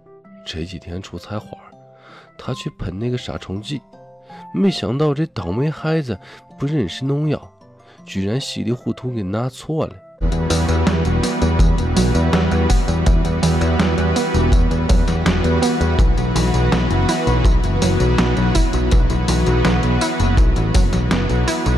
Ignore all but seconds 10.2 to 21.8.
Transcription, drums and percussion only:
10.32 closed hi-hat soft
10.32 tambourine soft
10.50 open hi-hat medium
10.50 tambourine medium
10.69 closed hi-hat soft
10.69 tambourine soft
10.87 snare loud
10.87 closed hi-hat medium
10.87 tambourine soft
11.05 closed hi-hat soft
11.05 tambourine soft
11.23 snare soft
11.23 open hi-hat medium
11.23 tambourine medium
11.42 closed hi-hat soft
11.42 tambourine soft
11.59 kick loud
11.59 closed hi-hat medium
11.59 tambourine soft
11.78 closed hi-hat soft
11.78 tambourine soft
11.97 open hi-hat medium
11.97 tambourine medium
12.15 closed hi-hat soft
12.15 tambourine soft
12.33 snare loud
12.33 closed hi-hat medium
12.33 tambourine soft
12.51 closed hi-hat soft
12.51 tambourine soft
12.70 kick medium
12.70 open hi-hat medium
12.70 tambourine medium
12.88 closed hi-hat soft
12.88 tambourine soft
13.06 kick loud
13.06 closed hi-hat medium
13.06 tambourine soft
13.25 closed hi-hat soft
13.25 tambourine soft
13.43 open hi-hat medium
13.43 tambourine medium
13.61 closed hi-hat soft
13.61 tambourine soft
13.80 snare loud
13.80 closed hi-hat medium
13.80 tambourine soft
13.98 closed hi-hat soft
13.98 tambourine soft
14.16 open hi-hat medium
14.16 tambourine medium
14.34 closed hi-hat soft
14.34 tambourine soft
14.52 kick loud
14.52 closed hi-hat medium
14.52 tambourine soft
14.71 closed hi-hat soft
14.71 tambourine soft
14.89 kick loud
14.89 open hi-hat medium
14.89 tambourine medium
15.08 snare soft
15.08 closed hi-hat soft
15.08 tambourine soft
15.26 snare loud
15.26 closed hi-hat medium
15.26 tambourine soft
15.44 closed hi-hat soft
15.44 tambourine soft
15.63 open hi-hat medium
15.63 tambourine medium
15.81 closed hi-hat soft
15.81 tambourine soft
15.99 kick loud
15.99 closed hi-hat medium
15.99 tambourine soft
16.18 closed hi-hat soft
16.18 tambourine soft
16.36 open hi-hat medium
16.36 tambourine medium
16.54 closed hi-hat soft
16.54 tambourine soft
16.72 snare loud
16.72 closed hi-hat medium
16.72 tambourine soft
16.91 closed hi-hat soft
16.91 tambourine soft
17.09 snare soft
17.09 open hi-hat medium
17.09 tambourine medium
17.27 closed hi-hat soft
17.27 tambourine soft
17.45 kick loud
17.45 closed hi-hat medium
17.45 tambourine soft
17.64 closed hi-hat soft
17.64 tambourine soft
17.82 open hi-hat medium
17.82 tambourine medium
18.00 closed hi-hat soft
18.00 tambourine soft
18.18 snare loud
18.18 closed hi-hat medium
18.18 tambourine soft
18.37 closed hi-hat soft
18.37 tambourine soft
18.55 kick medium
18.55 open hi-hat medium
18.55 tambourine medium
18.73 closed hi-hat soft
18.73 tambourine soft
18.91 kick loud
18.91 closed hi-hat medium
18.91 tambourine soft
19.10 closed hi-hat soft
19.10 tambourine soft
19.28 open hi-hat medium
19.28 tambourine medium
19.46 closed hi-hat soft
19.46 tambourine soft
19.65 snare loud
19.65 closed hi-hat medium
19.65 tambourine soft
19.83 closed hi-hat soft
19.83 tambourine soft
20.01 open hi-hat medium
20.01 tambourine medium
20.20 closed hi-hat soft
20.20 tambourine soft
20.37 kick loud
20.37 closed hi-hat medium
20.37 tambourine soft
20.56 closed hi-hat soft
20.56 tambourine soft
20.74 kick loud
20.74 open hi-hat medium
20.74 tambourine medium
20.93 snare soft
20.93 closed hi-hat soft
20.93 tambourine soft
21.11 snare loud
21.11 closed hi-hat medium
21.11 tambourine soft
21.29 closed hi-hat soft
21.29 tambourine soft
21.48 open hi-hat medium
21.48 tambourine medium
21.66 closed hi-hat soft
21.66 tambourine soft

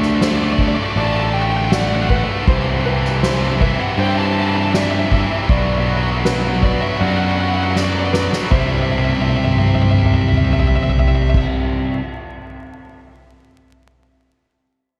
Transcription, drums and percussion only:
0.02 snare soft
0.21 snare loud
0.21 crash loud
0.59 kick medium
0.59 crash medium
0.96 crash medium
1.34 crash medium
1.72 snare loud
1.72 crash loud
2.10 kick loud
2.10 crash medium
2.48 kick loud
2.48 crash medium
2.85 crash medium
3.05 snare soft
3.23 snare loud
3.23 crash loud
3.61 kick medium
3.61 crash medium
3.98 crash loud
4.37 crash medium
4.74 snare loud
4.74 crash medium
5.11 kick medium
5.11 crash medium
5.49 kick loud
5.49 crash medium
5.88 crash medium
6.25 snare loud
6.25 crash medium
6.63 kick medium
6.63 crash medium
7.01 crash loud
7.38 crash medium
7.76 snare medium
8.14 snare medium
8.33 snare loud
8.51 kick loud
8.51 crash medium
8.90 high tom soft
8.99 high tom soft
9.09 high tom medium
9.18 high tom medium
9.27 high tom medium
9.37 high tom medium
9.46 mid tom medium
9.56 mid tom medium
9.65 mid tom medium
9.74 mid tom medium
9.84 mid tom medium
9.93 mid tom medium
10.03 mid tom medium
10.13 mid tom medium
10.22 mid tom medium
10.32 mid tom medium
10.41 mid tom medium
10.50 mid tom medium
10.59 floor tom medium
10.69 floor tom medium
10.78 floor tom medium
10.88 floor tom medium
10.97 floor tom medium
11.34 kick loud
11.34 crash loud

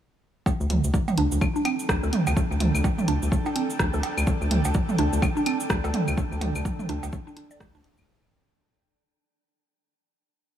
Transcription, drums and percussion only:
0.46 kick loud
0.46 cowbell medium
0.46 cabasa medium
0.61 cabasa soft
0.70 closed hi-hat medium
0.70 mid tom medium
0.84 cabasa medium
0.94 kick loud
0.94 cabasa medium
1.08 mid tom medium
1.08 cowbell medium
1.08 cabasa soft
1.18 closed hi-hat medium
1.32 cabasa medium
1.41 kick loud
1.41 cabasa medium
1.41 claves medium
1.56 cabasa soft
1.65 closed hi-hat medium
1.65 cowbell medium
1.65 claves medium
1.79 cabasa medium
1.89 kick loud
1.89 cross-stick loud
1.89 cabasa medium
2.03 cabasa soft
2.13 closed hi-hat medium
2.13 mid tom medium
2.27 cowbell medium
2.27 cabasa medium
2.27 claves medium
2.37 kick loud
2.37 cabasa medium
2.52 cabasa soft
2.60 closed hi-hat medium
2.60 mid tom medium
2.75 cabasa medium
2.75 claves medium
2.84 kick loud
2.84 cowbell medium
2.84 cabasa medium
2.98 mid tom medium
2.98 cabasa soft
3.08 closed hi-hat medium
3.23 cabasa medium
3.32 kick loud
3.32 cabasa medium
3.46 cowbell medium
3.46 cabasa soft
3.56 closed hi-hat medium
3.70 cabasa medium
3.79 kick loud
3.79 cross-stick loud
3.79 cabasa medium
3.94 cabasa soft
4.03 closed hi-hat medium
4.03 cowbell medium
4.18 cabasa medium
4.18 claves medium
4.27 kick loud
4.27 cabasa medium
4.42 cabasa soft
4.51 closed hi-hat medium
4.51 mid tom medium
4.65 cowbell medium
4.65 cabasa medium
4.74 kick loud
4.74 cabasa medium
4.89 mid tom medium
4.89 cabasa soft
4.98 closed hi-hat medium
5.13 cabasa medium
5.22 kick loud
5.22 cowbell medium
5.22 cabasa medium
5.22 claves medium
5.37 cabasa soft
5.46 closed hi-hat medium
5.46 claves medium
5.60 cabasa medium
5.70 kick loud
5.70 cross-stick loud
5.70 cabasa medium
5.84 cowbell medium
5.84 cabasa soft
5.94 closed hi-hat medium
5.94 mid tom loud
6.08 cabasa medium
6.08 claves medium
6.18 kick loud
6.18 cabasa medium
6.32 cabasa soft
6.41 closed hi-hat medium
6.41 mid tom medium
6.41 cowbell medium
6.55 cabasa medium
6.55 claves medium
6.65 kick loud
6.65 cabasa medium
6.79 mid tom medium
6.79 cabasa soft
6.89 closed hi-hat loud
7.03 cowbell medium
7.03 cabasa medium
7.13 kick loud
7.13 cabasa medium
7.28 cabasa soft
7.37 closed hi-hat medium
7.51 cabasa medium
7.60 kick loud
7.60 cross-stick loud
7.60 cowbell medium
7.60 cabasa medium
7.75 cabasa soft
7.84 closed hi-hat medium
7.97 cabasa medium
7.97 claves medium

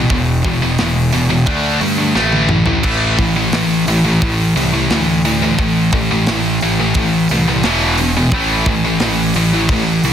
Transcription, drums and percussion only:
0.10 kick loud
0.10 open hi-hat medium
0.45 kick medium
0.45 open hi-hat medium
0.78 snare loud
0.78 open hi-hat medium
1.12 open hi-hat medium
1.46 kick loud
1.46 open hi-hat medium
1.81 open hi-hat medium
2.16 snare medium
2.32 high tom medium
2.49 mid tom medium
2.66 floor tom medium
2.83 kick loud
2.83 crash loud
3.19 kick medium
3.19 open hi-hat medium
3.53 snare loud
3.53 open hi-hat medium
3.87 open hi-hat medium
4.22 kick loud
4.57 open hi-hat medium
4.90 snare loud
4.90 open hi-hat medium
5.25 open hi-hat medium
5.59 kick loud
5.59 open hi-hat medium
5.92 kick medium
5.92 open hi-hat medium
6.27 snare loud
6.27 open hi-hat medium
6.61 open hi-hat medium
6.94 kick loud
6.94 open hi-hat medium
7.29 open hi-hat medium
7.63 snare loud
7.63 open hi-hat medium
7.97 open hi-hat medium
8.31 kick loud
8.31 open hi-hat medium
8.66 kick medium
9.00 snare loud
9.00 open hi-hat medium
9.34 open hi-hat medium
9.69 kick loud
9.69 open hi-hat medium
10.04 open hi-hat medium

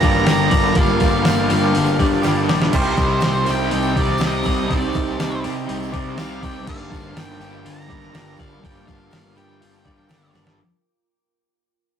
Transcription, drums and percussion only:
0.03 kick medium
0.03 open hi-hat medium
0.15 snare soft
0.26 snare loud
0.26 open hi-hat medium
0.26 tambourine loud
0.51 kick medium
0.51 open hi-hat medium
0.51 tambourine medium
0.65 tambourine soft
0.75 kick loud
0.75 open hi-hat loud
0.75 tambourine soft
0.89 tambourine soft
1.00 kick loud
1.00 open hi-hat medium
1.00 tambourine medium
1.25 snare loud
1.25 open hi-hat medium
1.25 tambourine loud
1.38 snare soft
1.38 tambourine soft
1.50 open hi-hat medium
1.50 tambourine medium
1.75 open hi-hat loud
1.87 tambourine medium
1.99 kick medium
1.99 open hi-hat medium
2.12 snare soft
2.12 tambourine soft
2.23 snare medium
2.23 open hi-hat medium
2.23 tambourine loud
2.37 tambourine soft
2.49 snare loud
2.49 open hi-hat medium
2.49 tambourine medium
2.61 snare loud
2.61 tambourine soft
2.73 kick loud
2.73 crash loud
2.86 tambourine soft
2.97 kick medium
2.97 open hi-hat medium
2.97 tambourine medium
3.10 tambourine soft
3.21 snare loud
3.21 open hi-hat medium
3.21 tambourine loud
3.34 tambourine soft
3.46 open hi-hat medium
3.46 tambourine medium
3.70 open hi-hat medium
3.70 tambourine soft
3.83 tambourine medium
3.96 kick loud
3.96 open hi-hat medium
4.10 snare soft
4.18 snare loud
4.18 open hi-hat medium
4.18 tambourine loud
4.43 kick medium
4.43 open hi-hat medium
4.43 tambourine medium
4.70 kick loud
4.70 open hi-hat loud
4.83 tambourine soft
4.93 kick medium
4.93 open hi-hat medium
4.93 tambourine medium
5.07 tambourine soft
5.20 snare loud
5.20 open hi-hat medium
5.20 tambourine loud
5.44 open hi-hat medium
5.44 tambourine medium
5.69 open hi-hat loud
5.83 tambourine medium
5.94 kick medium
5.94 open hi-hat medium
6.18 snare loud
6.18 open hi-hat medium
6.18 tambourine loud
6.43 kick medium
6.43 open hi-hat medium
6.43 tambourine medium
6.57 tambourine soft
6.67 kick loud
6.67 crash loud
6.82 tambourine soft
6.92 kick medium
6.92 open hi-hat medium
6.92 tambourine medium
7.05 tambourine soft
7.17 snare loud
7.17 open hi-hat medium
7.17 tambourine loud
7.41 open hi-hat medium
7.41 tambourine medium
7.65 open hi-hat medium
7.65 tambourine soft
7.90 kick medium
7.90 open hi-hat medium
8.03 snare soft
8.14 snare loud
8.14 open hi-hat medium
8.14 tambourine medium
8.37 kick medium
8.37 open hi-hat medium
8.37 tambourine medium
8.62 kick loud
8.62 open hi-hat medium
8.62 tambourine soft
8.88 kick medium
8.88 open hi-hat medium
8.88 tambourine medium
9.11 snare loud
9.11 open hi-hat medium
9.11 tambourine medium
9.26 snare soft
9.36 open hi-hat medium
9.36 tambourine medium
9.62 open hi-hat loud
9.72 tambourine medium
9.85 kick medium
9.85 open hi-hat medium
9.99 snare soft
10.09 snare loud
10.09 open hi-hat medium
10.09 tambourine loud
10.34 snare medium
10.34 open hi-hat medium
10.34 tambourine medium
10.47 snare loud

